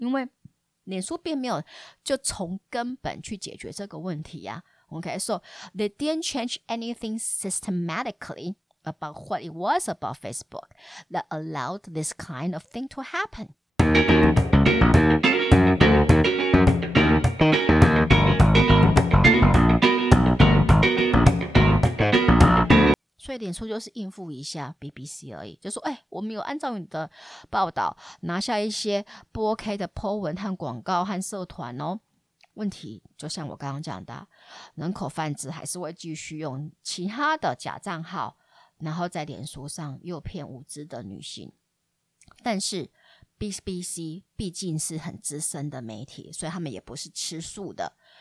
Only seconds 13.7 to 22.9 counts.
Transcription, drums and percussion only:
13.79 cajon bass loud
13.79 muted conga soft
14.08 muted conga soft
14.23 high conga medium
14.36 cajon bass loud
14.36 muted conga soft
14.36 high conga medium
14.66 low conga medium
14.94 cajon bass loud
15.52 cajon bass loud
15.52 muted conga soft
15.52 high conga medium
15.81 muted conga soft
15.81 high conga medium
15.81 low conga medium
16.09 cajon bass loud
16.09 muted conga soft
16.54 high conga medium
16.67 cajon bass medium
16.67 muted conga soft
16.67 high conga medium
16.96 low conga medium
17.24 cajon bass loud
17.82 cajon bass loud
17.82 high conga medium
18.11 high conga medium
18.11 low conga medium
18.40 cajon bass loud
18.83 high conga medium
18.96 cajon bass loud
18.96 cajon slap medium
18.96 muted conga soft
18.96 high conga medium
19.25 muted conga soft
19.25 low conga medium
19.54 cajon bass loud
19.54 muted conga soft
20.12 cajon bass loud
20.12 cajon slap loud
20.12 high conga medium
20.40 high conga medium
20.40 low conga medium
20.69 cajon bass loud
20.99 muted conga soft
21.14 high conga medium
21.27 cajon bass loud
21.27 cajon slap loud
21.27 muted conga soft
21.27 high conga medium
21.56 high conga medium
21.56 low conga medium
21.83 cajon bass loud
21.83 muted conga soft
22.15 muted conga soft
22.41 cajon bass loud
22.41 cajon slap loud
22.41 high conga medium
22.70 muted conga soft
22.70 high conga medium
22.70 low conga medium

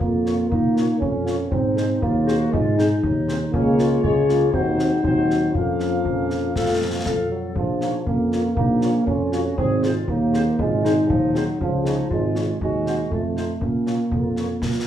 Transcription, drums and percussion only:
0.00 concert bass drum medium
0.26 snare soft
0.52 concert bass drum medium
0.77 snare soft
1.02 concert bass drum medium
1.27 snare soft
1.52 concert bass drum medium
1.77 snare soft
2.02 concert bass drum medium
2.28 snare soft
2.53 concert bass drum medium
2.79 snare soft
3.03 concert bass drum medium
3.29 snare soft
3.54 concert bass drum medium
3.79 snare soft
4.04 concert bass drum medium
4.29 snare soft
4.53 concert bass drum medium
4.79 snare soft
5.04 concert bass drum medium
5.30 snare soft
5.55 concert bass drum medium
5.80 snare soft
6.05 concert bass drum medium
6.30 snare soft
6.56 concert bass drum medium
6.56 snare medium
7.06 concert bass drum medium
7.06 snare soft
7.56 concert bass drum medium
7.81 snare soft
8.07 concert bass drum medium
8.32 snare soft
8.57 concert bass drum medium
8.81 snare soft
9.07 concert bass drum medium
9.32 snare soft
9.58 concert bass drum medium
9.83 snare soft
10.08 concert bass drum medium
10.34 snare soft
10.59 concert bass drum medium
10.85 snare soft
11.10 concert bass drum medium
11.35 snare soft
11.61 concert bass drum medium
11.86 snare soft
12.11 concert bass drum medium
12.35 snare soft
12.61 concert bass drum medium
12.87 snare soft
13.12 concert bass drum medium
13.37 snare soft
13.61 concert bass drum medium
13.87 snare soft
14.12 concert bass drum medium
14.36 snare soft
14.62 concert bass drum medium
14.62 snare medium

